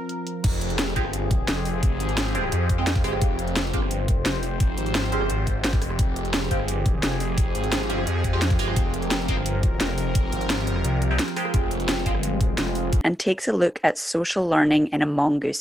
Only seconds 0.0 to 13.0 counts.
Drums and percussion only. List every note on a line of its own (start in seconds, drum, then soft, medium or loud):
0.09 closed hi-hat medium
0.27 closed hi-hat medium
0.44 kick loud
0.44 closed hi-hat loud
0.44 crash loud
0.61 closed hi-hat medium
0.70 closed hi-hat soft
0.79 snare loud
0.79 closed hi-hat loud
0.96 kick medium
0.96 closed hi-hat medium
1.05 cross-stick soft
1.13 closed hi-hat loud
1.31 kick loud
1.31 closed hi-hat medium
1.48 snare loud
1.48 closed hi-hat loud
1.57 cross-stick soft
1.65 open hi-hat medium
1.83 kick loud
1.83 closed hi-hat medium
2.00 closed hi-hat medium
2.09 closed hi-hat soft
2.17 snare loud
2.17 closed hi-hat loud
2.35 closed hi-hat medium
2.43 cross-stick medium
2.52 closed hi-hat medium
2.69 kick medium
2.69 closed hi-hat medium
2.87 snare loud
2.87 closed hi-hat medium
2.95 kick loud
2.95 cross-stick soft
2.95 closed hi-hat soft
3.04 cross-stick soft
3.04 open hi-hat medium
3.13 cross-stick soft
3.21 kick loud
3.21 closed hi-hat medium
3.39 closed hi-hat medium
3.48 closed hi-hat soft
3.56 snare loud
3.56 closed hi-hat medium
3.73 kick medium
3.73 closed hi-hat medium
3.82 cross-stick soft
3.91 closed hi-hat medium
4.08 kick loud
4.08 closed hi-hat medium
4.25 snare loud
4.25 closed hi-hat medium
4.34 cross-stick soft
4.43 open hi-hat medium
4.60 kick loud
4.60 closed hi-hat medium
4.78 closed hi-hat medium
4.86 closed hi-hat soft
4.95 snare loud
4.95 closed hi-hat medium
5.12 closed hi-hat medium
5.21 cross-stick soft
5.30 closed hi-hat medium
5.47 kick medium
5.47 closed hi-hat medium
5.64 snare loud
5.64 closed hi-hat medium
5.73 kick loud
5.73 cross-stick soft
5.73 closed hi-hat soft
5.82 cross-stick soft
5.82 open hi-hat medium
5.90 cross-stick soft
5.99 kick loud
5.99 closed hi-hat medium
6.16 closed hi-hat medium
6.25 closed hi-hat soft
6.34 snare loud
6.34 closed hi-hat medium
6.51 kick medium
6.51 closed hi-hat medium
6.60 cross-stick soft
6.68 closed hi-hat medium
6.86 kick loud
6.86 closed hi-hat medium
7.03 snare loud
7.03 closed hi-hat medium
7.12 cross-stick soft
7.20 open hi-hat medium
7.38 kick loud
7.38 closed hi-hat medium
7.55 closed hi-hat medium
7.64 closed hi-hat soft
7.72 snare loud
7.72 closed hi-hat loud
7.90 closed hi-hat medium
7.98 cross-stick soft
8.07 closed hi-hat medium
8.24 kick medium
8.24 closed hi-hat medium
8.42 snare loud
8.42 closed hi-hat medium
8.50 kick loud
8.50 cross-stick soft
8.50 closed hi-hat soft
8.59 cross-stick soft
8.59 open hi-hat medium
8.68 cross-stick soft
8.76 kick loud
8.76 closed hi-hat loud
8.94 closed hi-hat medium
9.02 closed hi-hat soft
9.11 snare loud
9.11 closed hi-hat loud
9.28 kick medium
9.28 closed hi-hat medium
9.37 cross-stick soft
9.46 closed hi-hat medium
9.63 kick loud
9.63 closed hi-hat medium
9.80 snare loud
9.80 closed hi-hat loud
9.89 cross-stick soft
9.98 open hi-hat medium
10.15 kick loud
10.15 closed hi-hat loud
10.32 closed hi-hat medium
10.41 closed hi-hat soft
10.50 snare loud
10.50 closed hi-hat loud
10.67 closed hi-hat medium
10.76 cross-stick soft
10.84 closed hi-hat loud
11.02 closed hi-hat medium
11.19 snare loud
11.19 closed hi-hat loud
11.28 cross-stick soft
11.28 closed hi-hat soft
11.36 cross-stick soft
11.36 open hi-hat medium
11.45 cross-stick soft
11.54 kick loud
11.54 closed hi-hat loud
11.71 closed hi-hat medium
11.80 closed hi-hat soft
11.89 snare loud
11.89 closed hi-hat loud
12.06 kick medium
12.06 closed hi-hat medium
12.15 cross-stick medium
12.23 closed hi-hat loud
12.41 kick loud
12.41 closed hi-hat medium
12.58 snare loud
12.58 closed hi-hat medium
12.67 cross-stick soft
12.75 open hi-hat medium
12.93 kick loud
12.93 closed hi-hat medium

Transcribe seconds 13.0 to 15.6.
and takes a look at social learning in a mongoose